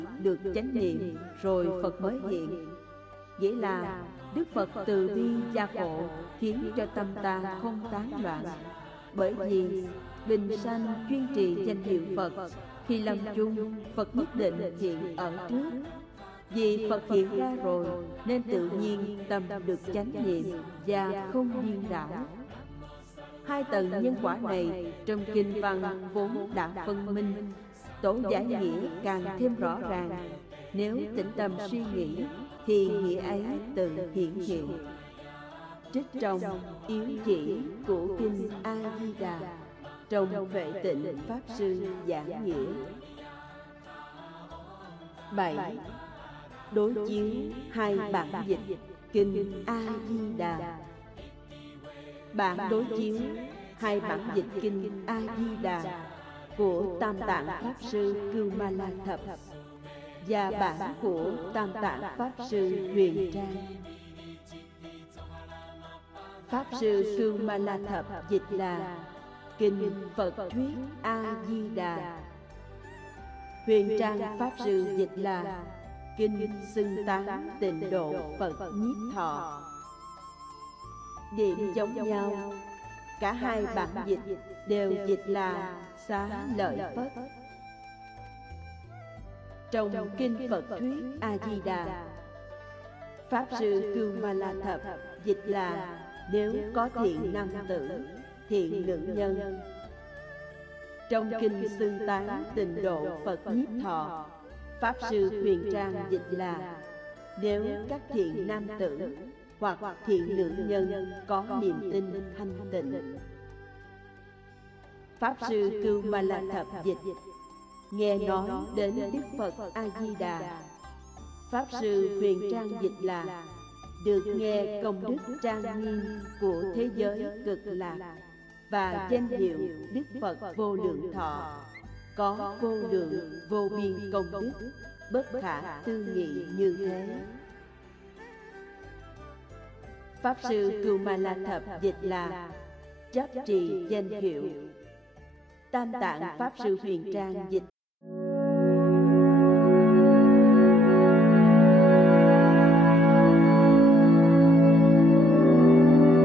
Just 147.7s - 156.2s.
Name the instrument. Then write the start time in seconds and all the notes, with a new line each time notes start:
ambient pad
148.01 E3 A3 C#4 F#4 C#5
151.48 E4
154.96 B3 D4 G4 D5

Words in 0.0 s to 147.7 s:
được chánh niệm rồi Phật mới hiện. Nghĩa là Đức Phật từ bi gia hộ khiến cho tâm ta không tán loạn, bởi vì bình sanh chuyên trì danh hiệu Phật khi lâm chung, Phật nhất định hiện ở trước. Vì Phật hiện ra rồi, Nên tự nhiên tâm được chánh niệm Và không điên đảo. Hai tầng nhân quả này Trong kinh văn vốn đã phân minh. Tổ giải nghĩa càng thêm rõ ràng. Nếu tĩnh tâm suy nghĩ, Thì nghĩa ấy tự hiện hiện. Trích trong yếu chỉ của kinh A-di-đà trong vệ tịnh Pháp Sư giảng nghĩa. Bảy. Đối chiếu hai bản dịch Kinh A-di-đà. Bản đối chiếu hai bản dịch Kinh A-di-đà của Tam Tạng Pháp Sư Cưu Ma La Thập và bản của Tam Tạng Pháp Sư Huyền Trang. Pháp Sư Cưu Ma La Thập dịch là Kinh Phật Thuyết A-di-đà. Huyền Trang Pháp Sư dịch là Kinh Xưng Tán Tịnh Độ Phật Nhiếp Thọ. Điểm giống nhau. Cả hai bản dịch đều dịch là xá lợi Phất. Trong Kinh Phật Thuyết A-di-đà Pháp Sư Cương Ma La Thập dịch là Nếu có thiện nam tử, thiện nữ nhân. Trong Kinh Xưng Tán Tịnh Độ Phật Nhiếp Thọ Pháp Sư Huyền Trang dịch là. Nếu các thiện nam tử hoặc thiện nữ nhân có niềm tin thanh tịnh. Pháp Sư Cưu Ma La Thập dịch Nghe nói đến Đức Phật A-di-đà Pháp Sư Huyền Trang dịch là Được nghe công đức trang nghiêm của thế giới cực lạc Và danh hiệu Đức Phật vô lượng thọ. Có vô lượng vô biên công đức. Bất khả tư nghị như thế. Pháp Sư Cưu Ma La Thập dịch là Chấp trì danh hiệu Tam Tạng Pháp Sư Huyền Trang dịch